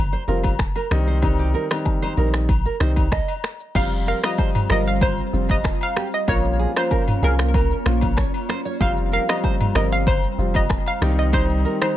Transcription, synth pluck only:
3.76 F5
4.08 F5
4.25 D#5
4.72 D#5
4.88 F5
5.02 C5
5.51 D#5
5.83 F5
6.14 D#5
6.29 C#5
6.78 C5
7.24 A#4
8.82 F5
9.13 F5
9.30 D#5
9.76 D#5
9.92 F5
10.08 C5
10.56 D#5
10.88 F5
11.19 D#5
11.34 C5
11.82 C5

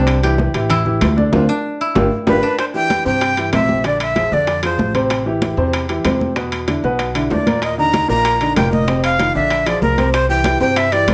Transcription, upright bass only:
Already playing: C2
0.54 A1
1.01 D2
1.33 D2
1.96 G1
2.28 G1
3.06 G2
3.53 A#1
4.32 F2
4.78 A1
5.57 E2
6.05 E2
6.84 B1
7.31 D#2
8.09 A#1
8.57 F1
9.35 A#1
9.82 C2
10.61 G2
11.08 D2

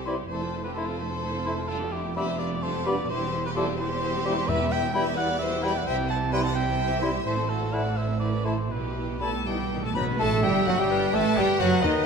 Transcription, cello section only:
Already playing: C2
0.29 F2
3.10 E2
5.86 C3
7.25 A2
8.70 B2
9.19 A3
9.45 G3
9.81 A3
9.94 B3
10.19 A3
10.43 G3
10.67 F#3
10.78 G3
11.14 A3
11.37 G3
11.60 F#3
11.83 D#3

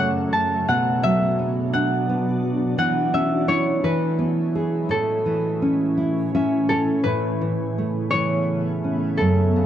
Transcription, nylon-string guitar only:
Already playing: F#2 C#3 C#4
0.00 A3
0.68 B2
1.04 F#3
1.39 B3
1.74 D4
2.09 B3
2.78 E3
3.14 C#4
3.48 E4
3.84 E3
4.19 B3
4.55 G#4
4.89 A2
5.26 E3
5.62 C#4
5.97 E4
6.34 C#4 E5
6.70 C#5
7.05 A2
7.42 E3
7.78 A3
8.13 E3
8.84 C#4
9.21 F#2
9.56 C#3

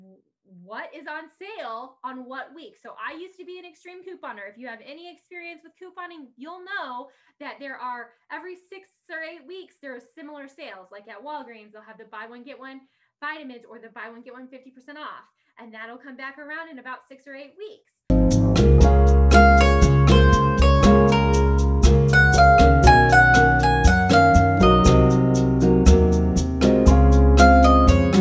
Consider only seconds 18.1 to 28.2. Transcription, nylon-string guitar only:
Already playing: G#2 F3 C4 D#4
18.57 G#3 A#3 F4
18.83 C#3
19.32 G#3 A#3 F4
19.83 C#3
20.08 G#3 A#3 F4
20.84 C#3 G#3 A#3 F4
21.84 C#3 G#3 A#3 F4
22.59 D#3 A#3 C#4
22.85 B2
23.35 D#3 A#3 C#4
23.86 F#2
24.10 D#3 A#3 C#4
24.60 F#3 A#3 D#4
24.86 C3
25.61 F#3 A#3 D#4
25.86 C3 F#3 A#3 D#4
26.62 G#3 C4 F4
26.87 C#3
27.38 G#3 C4 F4
27.88 C#3
28.13 G3 D4 F#4

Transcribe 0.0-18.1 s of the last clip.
what is on sale on what week? So I used to be an extreme couponer. If you have any experience with couponing, you'll know that there are every six or eight weeks, there are similar sales. Like at Walgreens, they'll have the buy one, get one vitamins or the buy one, get one 50% off. And that'll come back around in about six or eight weeks.